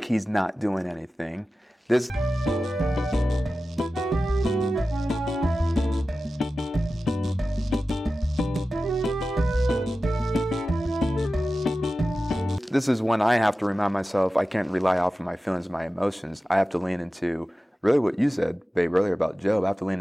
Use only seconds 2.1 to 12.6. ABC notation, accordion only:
X:1
M:4/4
L:1/16
Q:1/4=183
K:D
V:1 name="Accordion"
d12 z4 | z4 E2 F2 G4 F4 | E2 C2 C4 E4 E3 z | z16 |
z16 | E3/2 G/2 F2 G4 B6 z2 | A8 E2 E4 z2 | z16 |]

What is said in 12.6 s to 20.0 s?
this is when I have to remind myself I can't rely off of my feelings and my emotions. I have to lean into really what you said, babe, earlier about Job. I have to lean